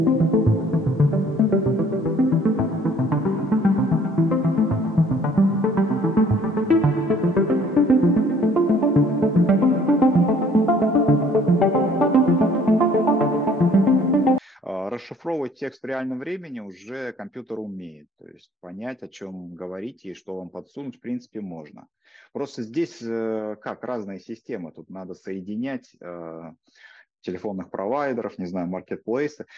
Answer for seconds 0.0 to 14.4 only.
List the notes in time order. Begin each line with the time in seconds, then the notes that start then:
0.07 C4
0.20 E3
0.33 A3
0.46 A2
0.73 E3
0.86 C3
1.00 D3
1.13 G3
1.39 A3
1.52 G3
1.66 C3
1.79 E3
2.06 E3
2.19 C4
2.32 E3
2.45 A3
2.59 A2
2.85 E3
2.99 C3
3.12 D3
3.25 G3
3.52 A3
3.65 G3
3.78 C3
3.91 E3
4.18 E3
4.31 C4
4.44 E3
4.58 A3
4.71 A2
4.98 E3
5.11 C3
5.24 D3
5.37 G3
5.64 A3
5.77 G3
5.90 C3
6.04 E3
6.17 A3
6.30 A2
6.44 G3
6.57 A3
6.70 E4
6.84 D3
7.10 A3
7.23 F3
7.36 G3
7.50 C4
7.76 D4
7.90 C4
8.03 F3
8.16 A3
8.43 A3
8.56 F4
8.69 A3
8.83 D4
8.96 D3
9.22 A3
9.36 F3
9.49 G3
9.62 C4
9.88 D4
10.02 C4
10.15 F3
10.28 A3
10.55 A3
10.68 F4
10.82 A3
10.95 D4
11.08 D3
11.35 A3
11.48 F3
11.61 G3
11.75 C4
12.01 D4
12.14 C4
12.28 F3
12.41 A3
12.68 A3
12.80 F4
12.94 A3
13.07 D4
13.21 D3
13.47 A3
13.60 F3
13.74 G3
13.87 C4
14.14 D4
14.27 C4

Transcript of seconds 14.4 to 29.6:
А, расшифровывать текст в реальном времени уже компьютер умеет. То есть понять, о чем говорите и что вам подсунуть, в принципе, можно. Просто здесь э, как разные системы. Тут надо соединять э, телефонных провайдеров, не знаю, маркетплейсы.